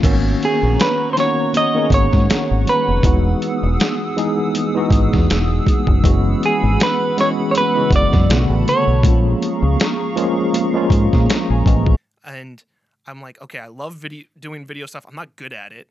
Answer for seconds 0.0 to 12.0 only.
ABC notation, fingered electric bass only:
X:1
M:4/4
L:1/16
Q:"Swing 16ths" 1/4=80
K:G#m
V:1 name="Fingered electric bass" clef=bass
G,,,2 z A,,, z6 G,,, G,, z G,,, z ^E,,, | E,,,2 z E,,, z6 G,,, E,, E,,,2 z F,,, | F,,,2 z G,,, z6 F,,, F,, B,,, =A,,, z B,,, | A,,,2 z C,, z6 G,, A,, z A,,, =A,,,2 |]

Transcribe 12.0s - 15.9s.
And I'm like, okay, I love video doing video stuff. I'm not good at it.